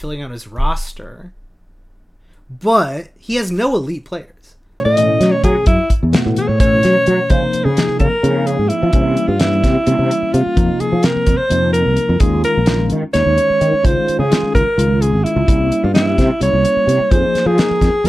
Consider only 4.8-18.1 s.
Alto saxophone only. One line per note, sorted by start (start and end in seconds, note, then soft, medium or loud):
4.85 5.33 D#5 loud
5.32 5.43 C#5 medium
5.44 5.66 G#4 loud
5.67 5.90 E4 loud
6.38 6.49 G#4 medium
6.48 6.59 C#5 medium
6.60 7.32 C#5 loud
7.30 7.66 C5 loud
7.65 7.99 G#4 medium
7.99 8.48 A#4 medium
8.46 8.70 G#4 medium
8.68 9.29 E4 medium
9.27 9.41 F4 medium
9.40 10.34 E4 medium
10.33 10.82 F4 medium
10.80 11.06 G#4 medium
11.04 11.39 A#4 medium
11.37 11.72 C5 medium
11.73 12.21 A#4 medium
12.20 12.44 G#4 medium
12.45 12.88 A#4 medium
13.13 13.87 C#5 loud
13.85 14.19 C5 medium
14.20 14.52 G#4 medium
14.55 15.03 A#4 medium
15.01 15.25 G#4 medium
15.24 15.85 E4 medium
15.84 15.94 F4 medium
15.94 16.38 E4 medium
16.43 17.12 C#5 medium
17.11 17.48 C5 loud
17.47 18.08 G#4 loud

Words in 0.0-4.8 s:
filling out his roster. But he has no elite players.